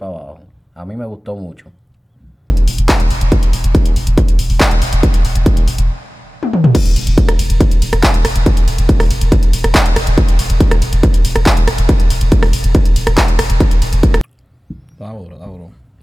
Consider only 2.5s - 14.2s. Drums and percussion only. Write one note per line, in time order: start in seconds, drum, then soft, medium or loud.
2.57 closed hi-hat medium
2.68 open hi-hat loud
2.78 closed hi-hat medium
2.89 kick loud
2.89 clap loud
2.89 closed hi-hat medium
3.00 closed hi-hat medium
3.11 open hi-hat loud
3.21 closed hi-hat medium
3.32 kick loud
3.32 closed hi-hat medium
3.43 closed hi-hat medium
3.53 open hi-hat loud
3.64 closed hi-hat medium
3.75 kick loud
3.75 closed hi-hat medium
3.86 closed hi-hat medium
3.96 open hi-hat loud
4.07 closed hi-hat medium
4.18 kick loud
4.18 closed hi-hat medium
4.28 closed hi-hat medium
4.39 open hi-hat loud
4.50 open hi-hat medium
4.60 kick loud
4.60 clap loud
4.60 closed hi-hat medium
4.71 closed hi-hat medium
4.82 open hi-hat loud
4.93 closed hi-hat medium
5.03 kick loud
5.03 closed hi-hat medium
5.14 closed hi-hat medium
5.25 open hi-hat loud
5.35 closed hi-hat medium
5.46 kick loud
5.46 closed hi-hat medium
5.57 closed hi-hat medium
5.68 open hi-hat loud
5.78 closed hi-hat medium
6.43 high tom medium
6.53 mid tom medium
6.64 mid tom medium
6.75 kick loud
6.75 closed hi-hat medium
6.75 crash loud
6.86 closed hi-hat medium
6.96 open hi-hat loud
6.96 ride medium
7.07 closed hi-hat medium
7.18 kick loud
7.18 closed hi-hat medium
7.29 cross-stick medium
7.29 closed hi-hat medium
7.39 open hi-hat loud
7.39 ride medium
7.50 closed hi-hat medium
7.61 kick loud
7.61 closed hi-hat medium
7.71 closed hi-hat medium
7.82 open hi-hat loud
7.82 ride medium
7.93 cross-stick medium
7.93 closed hi-hat medium
8.03 kick loud
8.03 clap loud
8.03 closed hi-hat medium
8.14 closed hi-hat medium
8.25 cross-stick medium
8.25 open hi-hat loud
8.25 ride medium
8.36 closed hi-hat medium
8.46 kick loud
8.46 closed hi-hat medium
8.57 closed hi-hat medium
8.68 open hi-hat loud
8.68 ride medium
8.78 closed hi-hat medium
8.89 kick loud
8.89 closed hi-hat medium
9.00 cross-stick medium
9.00 open hi-hat medium
9.11 open hi-hat loud
9.11 ride medium
9.21 closed hi-hat medium
9.32 kick loud
9.32 closed hi-hat medium
9.43 closed hi-hat medium
9.53 open hi-hat loud
9.53 ride medium
9.64 cross-stick medium
9.64 closed hi-hat medium
9.75 kick loud
9.75 clap loud
9.75 closed hi-hat medium
9.86 closed hi-hat medium
9.96 cross-stick medium
9.96 open hi-hat loud
9.96 ride medium
10.07 closed hi-hat medium
10.18 kick loud
10.18 closed hi-hat medium
10.28 closed hi-hat medium
10.39 open hi-hat loud
10.39 ride medium
10.50 closed hi-hat medium
10.60 kick loud
10.60 closed hi-hat medium
10.71 cross-stick medium
10.71 closed hi-hat medium
10.82 open hi-hat loud
10.82 ride medium
10.93 closed hi-hat medium
11.03 kick loud
11.03 closed hi-hat medium
11.14 closed hi-hat medium
11.25 open hi-hat loud
11.25 ride medium
11.36 cross-stick medium
11.36 closed hi-hat medium
11.46 kick loud
11.46 clap loud
11.46 closed hi-hat medium
11.57 closed hi-hat medium
11.68 cross-stick medium
11.68 open hi-hat loud
11.68 ride medium
11.78 closed hi-hat medium
11.89 kick loud
11.89 closed hi-hat medium
12.00 closed hi-hat medium
12.10 open hi-hat loud
12.10 ride medium
12.21 closed hi-hat medium
12.32 kick loud
12.32 closed hi-hat medium
12.43 cross-stick medium
12.43 open hi-hat medium
12.53 open hi-hat loud
12.53 ride medium
12.64 closed hi-hat medium
12.75 kick loud
12.75 closed hi-hat medium
12.85 closed hi-hat medium
12.96 open hi-hat loud
12.96 ride medium
13.07 cross-stick medium
13.07 closed hi-hat medium
13.18 kick loud
13.18 clap loud
13.18 closed hi-hat medium
13.28 closed hi-hat medium
13.39 cross-stick loud
13.39 open hi-hat loud
13.39 ride medium
13.50 closed hi-hat medium
13.60 kick loud
13.60 closed hi-hat medium
13.71 closed hi-hat medium
13.82 open hi-hat loud
13.82 ride medium
13.93 closed hi-hat medium
14.03 kick loud
14.03 closed hi-hat medium
14.14 cross-stick medium
14.14 closed hi-hat medium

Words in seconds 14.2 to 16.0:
Está duro, está duro.